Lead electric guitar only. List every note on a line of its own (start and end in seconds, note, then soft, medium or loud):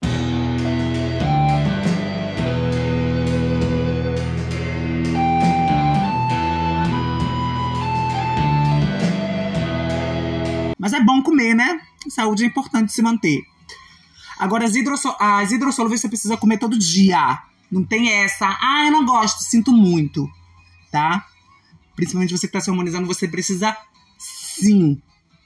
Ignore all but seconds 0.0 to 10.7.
0.65 1.25 E5 medium
1.25 1.53 G5 medium
1.54 2.41 E5 medium
2.46 4.20 B4 loud
5.15 6.01 G5 loud
6.03 6.89 A5 loud
6.93 7.79 B5 medium
7.82 8.10 A5 medium
8.14 8.70 A5 loud
8.71 10.73 E5 loud